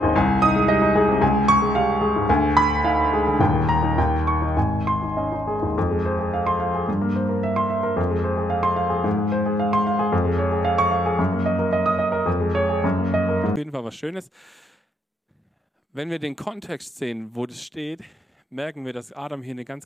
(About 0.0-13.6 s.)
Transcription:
grand piano
Already playing: G#1 C4 C#4 D#4 G#4 D#5 G#5 C6
0.02 D#2
0.16 C2 G#5
0.42 D#4 D#6
0.55 G#3
0.68 G3 D#5
0.82 D#4
0.95 G#3 G#4
1.09 C3
1.21 C#2 G#5
1.48 C#6
1.62 G#3
1.75 G3 F5
2.01 G#3 G#4
2.16 G#2
2.29 D2 G#5
2.57 B5
2.84 D#4 F5
3.13 G#3 G#4
3.27 D3
3.39 D#1 D#2 G5
3.69 A#5
3.83 D#4
3.98 D#2 G5
4.27 C#6
4.42 D#4
4.57 G#1 G#5
4.87 C6
5.03 D#4
5.17 C#4 D#5
5.32 D#4
5.47 G#3 G#4
5.63 D#2
5.78 F2
5.91 G#3
6.06 C5
6.19 G#4
6.34 F5
6.47 C6
6.60 F5
6.74 G#4
6.88 G2
7.01 A#3
7.16 C5
7.29 A#4
7.43 E5
7.56 C6
7.70 E5
7.83 A#4
7.96 F2
8.10 G#3
8.24 C5
8.37 G#4
8.50 F5
8.63 C6
8.76 F5
8.90 G#4
9.04 G#2
9.18 G#3
9.32 C5
9.46 G#4
9.59 F5
9.73 C6
9.87 F5
9.99 G#4
10.12 F2
10.25 G#3
10.38 C#5
10.52 G#4
10.65 F5
10.78 C#6
10.91 F5
11.06 G#4
11.19 F#2
11.32 A#3
11.46 D#5
11.59 A#4
11.73 D#5
11.86 D#6
11.99 D#5
12.12 A#4
12.26 F2
12.40 G#3
12.55 C#5
12.69 G#4
12.84 F#2
12.98 A#3
13.14 D#5
13.29 A#4
13.43 G#2

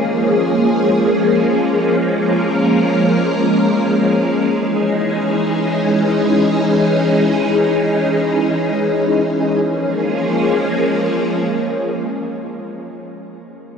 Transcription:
string machine
Already playing: F3 G#3 A#3 C#4 G#4
1.88 A#4
4.46 E3 C#4 D#4 G#4
9.62 F3 G#3 A#3 C#4 G#4

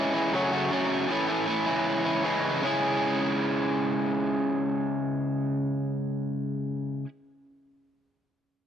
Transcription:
overdriven electric guitar
Already playing: E3 G#3 C#4 E4
0.14 G#3 C#4 E4
0.33 F#2 C#3 F#3 A3 C#4 F#4
0.52 F#3 A3 C#4 F#4
0.71 F#2 C#3 F#3 A3 C#4 F#4
1.08 A2 E3 A3 C#4 E4
1.28 A3 C#4 E4
1.47 E3 A3 C#4 E4
1.66 C#3 E3 G#3 C#4 E4
2.05 G#3 C#4 E4
2.23 C#3 E3 G#3 C#4 E4
2.61 C#3 G#3 C#4 E4
2.66 G#4

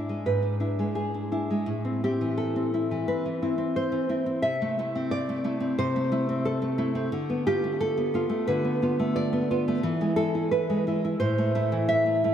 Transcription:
nylon-string guitar
Already playing: G#2 D4 E4 D5
0.09 G#3
0.26 G#2 B4
0.42 D4
0.60 D4 E4
0.79 G#3
0.95 G#4
1.14 D4
1.32 D4 E4
1.50 G#3
1.66 A2
1.85 C4
2.04 C4 E4 G4
2.21 E3
2.37 A4
2.56 C4
2.74 C4 E4
2.91 E3
3.08 C4 B4
3.25 E3
3.42 C4 E4
3.58 C4
3.76 C5
3.92 E3
4.09 C4 E4
4.26 C4
4.42 C3 E5
4.62 A3
4.79 A3 E4
4.95 C4
5.11 D5
5.29 A3
5.44 A3 E4
5.60 C4
5.78 C3 C5
5.96 A3
6.12 A3 E4
6.29 C4
6.45 A4
6.62 A3
6.78 A3 E4
6.95 C4
7.12 D3
7.30 B3
7.47 B3 F4 G4
7.64 A3
7.81 A4
7.98 B3
8.14 B3 F4
8.29 A3
8.47 D3 B4
8.65 B3
8.82 B3 F4
8.99 A3
9.16 D5
9.33 B3
9.51 B3 F4
9.68 A3
9.83 E3
10.01 G#3
10.16 G#3 E4 A4
10.35 E4
10.51 B4
10.70 G#3
10.87 G#3 E4
11.04 E4
11.20 A2 C5
11.38 A3
11.55 A3 E4
11.72 E3
11.89 E5
12.06 A3
12.24 A3 E4

